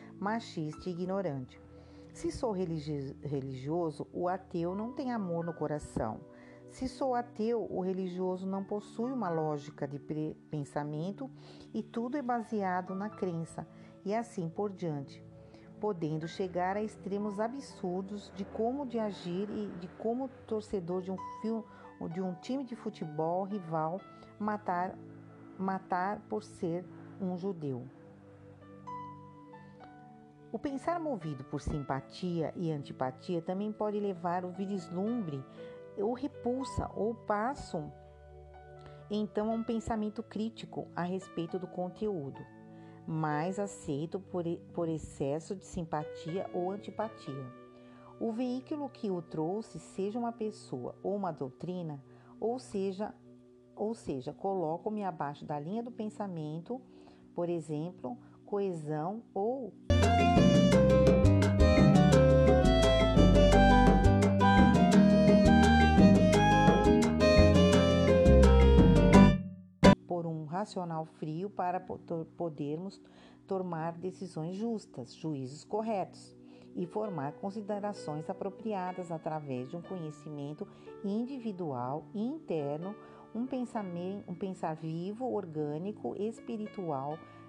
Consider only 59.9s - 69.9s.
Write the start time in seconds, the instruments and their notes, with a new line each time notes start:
Already playing: upright bass F2, nylon-string guitar A#3 C4 F4, cuban tres D4, violin D5
60.01 cuban tres A#3, violin F5, muted nylon-string guitar stroke, high bongo, high conga, maracas
60.18 nylon-string guitar A#3 C4 F4, cuban tres F4, high bongo, high conga, claves, maracas
60.36 upright bass C2, nylon-string guitar D3 A#3 C4 F4, violin D5, high bongo, low bongo, high conga, maracas
60.54 nylon-string guitar A#3 C4, high bongo, high conga, maracas
60.71 nylon-string guitar C3 D#3 G3 D4 G4, violin C5, high bongo, high conga, claves, maracas
60.89 cuban tres C4, high bongo, high conga, maracas
61.06 nylon-string guitar D#3 G3 D4 G4, high bongo, high conga, maracas
61.23 upright bass G2, nylon-string guitar D#3 G3 D4 G4, cuban tres D#4, maracas
61.41 muted nylon-string guitar stroke, high bongo, high conga, claves, maracas
61.58 upright bass D#2, nylon-string guitar G3 D4 G4, cuban tres C4, violin D#5, high bongo, high conga, maracas
61.76 upright bass D2, nylon-string guitar C3 D#3 G3 D4 G4, high bongo, low bongo, high conga, claves, maracas
61.93 nylon-string guitar G3 D4 G4, cuban tres F#4, violin D5, high bongo, high conga, maracas
62.11 nylon-string guitar D3 A3 C4 F#4, cuban tres C4, violin C5, high bongo, high conga, maracas
62.29 high bongo, high conga, maracas
62.46 nylon-string guitar D3 A3 C4 F#4, cuban tres F#4, high bongo, high conga, claves, maracas
62.64 upright bass A1, nylon-string guitar A3 C4 F#4, violin E5, high conga, maracas
62.82 cuban tres C4, muted nylon-string guitar stroke, high bongo, high conga, maracas
62.99 nylon-string guitar A3 C4 F#4, cuban tres A4, high bongo, high conga, claves, maracas
63.16 upright bass G1, nylon-string guitar D3 A3 C4 F#4, violin D5, high bongo, low bongo, high conga, maracas
63.34 nylon-string guitar A3 C4 F#4, cuban tres D4, violin D5, high bongo, high conga, maracas
63.51 nylon-string guitar B2 D3 G3 B3 G4, violin G5, high bongo, high conga, claves, maracas
63.69 cuban tres B3, high bongo, high conga, maracas
63.86 nylon-string guitar D3 G3 B3 G4, high bongo, high conga, maracas
64.04 upright bass G2, nylon-string guitar D3 G3 B3 G4, cuban tres D4, maracas
64.22 muted nylon-string guitar stroke, high bongo, high conga, claves, maracas
64.39 nylon-string guitar G3 B3 G4, cuban tres B3, violin G5, high bongo, high conga, maracas
64.56 upright bass D#2, nylon-string guitar B2 D3 G3 B3 G4, high bongo, low bongo, high conga, claves, maracas
64.74 nylon-string guitar G3 B3 G4, cuban tres D#4, violin F5, high bongo, high conga, maracas
64.91 nylon-string guitar D#3 G3 A#3 D#4 G4, cuban tres A#3, violin D#5, high bongo, high conga, maracas
65.10 high bongo, high conga, maracas
65.27 nylon-string guitar G3 A#3 D#4 G4, cuban tres D#4, high bongo, high conga, claves, maracas
65.44 upright bass D#2, nylon-string guitar G3 A#3 D#4 G4, violin G5, maracas
65.62 cuban tres A#3, muted nylon-string guitar stroke, high bongo, high conga, maracas
65.80 nylon-string guitar A#3 D#4 G4, cuban tres G4, high bongo, high conga, claves, maracas
65.97 upright bass G#1, nylon-string guitar D#3 G3 A#3 D#4 G4, violin D#5, high bongo, low bongo, high conga, maracas
66.14 nylon-string guitar A#3 D#4 G4, cuban tres D#4, violin D#5, high bongo, high conga, maracas
66.32 nylon-string guitar D#3 G#3 C4 D#4 G#4, violin G#5, high bongo, high conga, claves, maracas
66.50 cuban tres C4, high bongo, high conga, maracas
66.67 nylon-string guitar G#3 C4 D#4 G#4, high bongo, high conga, maracas
66.84 upright bass D#2, nylon-string guitar G#3 C4 D#4 G#4, cuban tres D#4, maracas
67.02 muted nylon-string guitar stroke, high bongo, high conga, claves, maracas
67.19 cuban tres C4, nylon-string guitar C4 D#4 G#4, violin D#5, high bongo, high conga, maracas
67.36 upright bass F2, nylon-string guitar D#3 G#3 C4 D#4 G#4, high bongo, low bongo, high conga, claves, maracas
67.54 nylon-string guitar C4 D#4 G#4, cuban tres F4, violin D5, high bongo, high conga, maracas
67.72 nylon-string guitar C3 F3 G#3 C4 F4, cuban tres C4, high bongo, high conga, maracas
67.90 high bongo, high conga, maracas
68.07 nylon-string guitar F3 G#3 C4 F4, cuban tres F4, violin C5, high bongo, high conga, claves, maracas
68.25 upright bass C2, nylon-string guitar F3 G#3 C4 F4, high conga, maracas
68.43 cuban tres C4, violin A#4, muted nylon-string guitar stroke, high bongo, high conga, maracas
68.60 nylon-string guitar G#3 C4 F4, cuban tres G#4, high bongo, high conga, claves, maracas
68.78 upright bass G1, nylon-string guitar C3 F3 G#3 C4 F4, high bongo, low bongo, high conga, maracas
68.95 nylon-string guitar G#3 C4 F4, cuban tres D4, high bongo, high conga, maracas
69.12 upright bass G1, nylon-string guitar G3 B3 D4, cuban tres B3 D4 G4, violin D5, high bongo, high conga, claves, maracas
69.83 upright bass G1, nylon-string guitar G3 B3 D4, cuban tres B3 D4 G4, violin D5, high bongo, high conga, claves, maracas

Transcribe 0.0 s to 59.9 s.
machista e ignorante. Se sou religioso, o ateu não tem amor no coração. Se sou ateu, o religioso não possui uma lógica de pensamento e tudo é baseado na crença, e assim por diante, podendo chegar a extremos absurdos de como de agir e de como torcedor de um filme, de um time de futebol rival matar matar por ser um judeu. O pensar movido por simpatia e antipatia também pode levar o vislumbre ou repulsa ou passo então a um pensamento crítico a respeito do conteúdo, mais aceito por, por excesso de simpatia ou antipatia. O veículo que o trouxe, seja uma pessoa ou uma doutrina, ou seja, ou seja, coloco-me abaixo da linha do pensamento, por exemplo, coesão ou